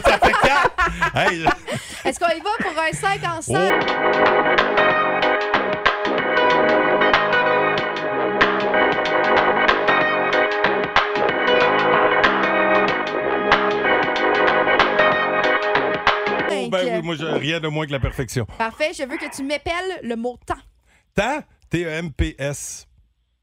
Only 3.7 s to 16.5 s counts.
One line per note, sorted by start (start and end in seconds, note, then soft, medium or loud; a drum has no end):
3.70 3.93 C2 loud
3.70 4.41 C4 medium
3.70 4.41 D#4 medium
3.70 4.41 F#4 medium
3.70 16.49 G#4 medium
3.70 4.41 B4 medium
3.70 16.49 D#5 medium
3.70 16.49 G#5 medium
3.81 kick loud
3.81 closed hi-hat soft
3.88 closed hi-hat medium
3.95 4.24 G#1 loud
4.13 closed hi-hat medium
4.26 4.74 G#1 loud
4.26 clap medium
4.45 4.54 C4 medium
4.45 4.54 D#4 medium
4.45 4.54 F#4 medium
4.45 4.54 B4 loud
4.58 clap loud
4.58 closed hi-hat medium
4.77 5.20 F#1 medium
4.77 5.19 C4 medium
4.77 5.19 D#4 medium
4.77 5.19 F#4 medium
4.77 4.86 D#5 medium
4.77 5.19 D#5 medium
4.77 closed hi-hat soft
4.90 5.02 D#5 medium
4.90 kick loud
5.22 5.35 C4 medium
5.22 5.35 D#4 medium
5.22 5.35 F#4 medium
5.22 5.35 B4 medium
5.22 closed hi-hat medium
5.41 closed hi-hat medium
5.54 5.70 C2 loud
5.54 cross-stick soft
5.54 clap medium
5.73 kick loud
5.86 clap loud
5.86 closed hi-hat medium
6.05 6.48 C2 loud
6.05 cross-stick soft
6.05 closed hi-hat medium
6.18 6.96 C4 medium
6.18 6.96 D#4 medium
6.18 6.96 F#4 medium
6.18 6.96 B4 medium
6.18 kick loud
6.37 6.57 B4 loud
6.37 closed hi-hat soft
6.50 6.80 D#2 loud
6.50 closed hi-hat medium
6.69 closed hi-hat medium
6.82 7.12 G#1 loud
7.01 7.10 C4 medium
7.01 7.10 D#4 medium
7.01 7.10 F#4 medium
7.01 7.10 B4 medium
7.01 7.09 D#5 medium
7.14 7.76 G#1 medium
7.14 7.26 D#5 medium
7.14 clap loud
7.14 closed hi-hat medium
7.32 7.75 C4 medium
7.32 7.75 D#4 medium
7.32 7.75 F#4 medium
7.32 7.41 B4 medium
7.32 7.75 D#5 medium
7.32 kick medium
7.32 closed hi-hat medium
7.46 7.58 B4 medium
7.78 8.08 G#1 loud
7.78 7.91 C4 medium
7.78 7.91 D#4 medium
7.78 7.91 F#4 medium
7.78 7.91 B4 medium
7.78 kick loud
7.78 closed hi-hat medium
7.96 closed hi-hat medium
8.10 8.40 C2 loud
8.41 8.57 C2 loud
8.41 clap loud
8.41 closed hi-hat medium
8.60 9.03 C2 medium
8.60 closed hi-hat medium
8.74 9.52 C4 medium
8.74 9.52 D#4 medium
8.74 9.52 F#4 medium
8.74 9.52 B4 medium
8.92 kick loud
8.92 closed hi-hat soft
9.05 9.35 G#1 loud
9.05 closed hi-hat medium
9.24 closed hi-hat medium
9.37 9.85 G#1 loud
9.37 clap medium
9.56 9.65 C4 medium
9.56 9.65 D#4 medium
9.56 9.65 F#4 medium
9.56 9.65 B4 loud
9.69 clap loud
9.69 closed hi-hat medium
9.88 10.31 F#1 loud
9.88 10.30 C4 medium
9.88 10.30 D#4 medium
9.88 10.30 F#4 medium
9.88 10.30 D#5 medium
9.88 9.96 D#5 medium
9.88 closed hi-hat medium
10.01 10.13 D#5 medium
10.01 kick loud
10.33 10.46 C4 medium
10.33 10.46 D#4 medium
10.33 10.46 F#4 medium
10.33 10.46 B4 medium
10.33 closed hi-hat medium
10.51 closed hi-hat medium
10.65 10.81 C2 loud
10.65 cross-stick soft
10.65 clap medium
10.84 kick loud
10.97 clap loud
10.97 closed hi-hat medium
11.15 11.58 C2 loud
11.15 cross-stick soft
11.15 closed hi-hat medium
11.29 12.07 C4 medium
11.29 12.07 D#4 medium
11.29 12.07 F#4 medium
11.29 12.07 B4 medium
11.29 kick loud
11.47 11.68 B4 medium
11.47 closed hi-hat soft
11.60 11.91 G#1 medium
11.60 closed hi-hat medium
11.79 closed hi-hat soft
11.93 12.22 G#1 medium
12.11 12.20 C4 medium
12.11 12.20 D#4 medium
12.11 12.20 F#4 medium
12.11 12.20 B4 loud
12.24 12.86 C2 loud
12.24 clap loud
12.24 closed hi-hat medium
12.43 12.85 C4 medium
12.43 12.85 D#4 medium
12.43 12.85 F#4 medium
12.43 12.85 D#5 medium
12.43 kick medium
12.43 closed hi-hat soft
12.75 closed hi-hat soft
12.88 13.18 G#1 medium
12.88 13.01 C4 medium
12.88 13.01 D#4 medium
12.88 13.01 F#4 medium
12.88 13.01 B4 loud
12.88 kick loud
12.88 closed hi-hat medium
13.07 closed hi-hat soft
13.20 13.50 C2 loud
13.52 13.68 C2 medium
13.52 clap loud
13.52 closed hi-hat medium
13.71 14.14 C2 medium
13.71 closed hi-hat medium
13.84 14.62 C4 medium
13.84 14.62 D#4 medium
13.84 14.62 F#4 medium
13.84 14.62 B4 medium
14.03 kick loud
14.03 closed hi-hat soft
14.16 14.46 G#1 loud
14.16 closed hi-hat medium
14.35 closed hi-hat medium
14.48 14.96 G#1 loud
14.48 clap medium
14.67 14.76 C4 medium
14.67 14.76 D#4 medium
14.67 14.76 F#4 medium
14.67 14.76 B4 loud
14.80 clap loud
14.80 closed hi-hat medium
14.99 15.42 F#1 medium
14.99 15.41 C4 medium
14.99 15.41 D#4 medium
14.99 15.41 F#4 medium
14.99 15.07 D#5 medium
14.99 15.41 D#5 medium
14.99 closed hi-hat soft
15.12 15.24 D#5 medium
15.12 kick loud
15.43 15.56 C4 medium
15.43 15.57 D#4 medium
15.43 15.57 F#4 medium
15.43 15.57 B4 medium
15.43 closed hi-hat medium
15.62 closed hi-hat soft
15.76 15.91 C2 loud
15.76 cross-stick soft
15.76 clap medium
15.94 kick loud
16.07 clap loud
16.07 closed hi-hat medium
16.26 16.49 C2 medium
16.26 cross-stick soft
16.26 closed hi-hat medium
16.39 16.49 C4 medium
16.39 16.49 D#4 medium
16.39 16.49 F#4 medium
16.39 16.49 B4 medium
16.39 kick loud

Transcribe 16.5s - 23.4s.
oh, ben oui, moi, j'ai rien de moins que la perfection. Parfait. Je veux que tu m'épelles le mot temps. Temps, T-E-M-P-S.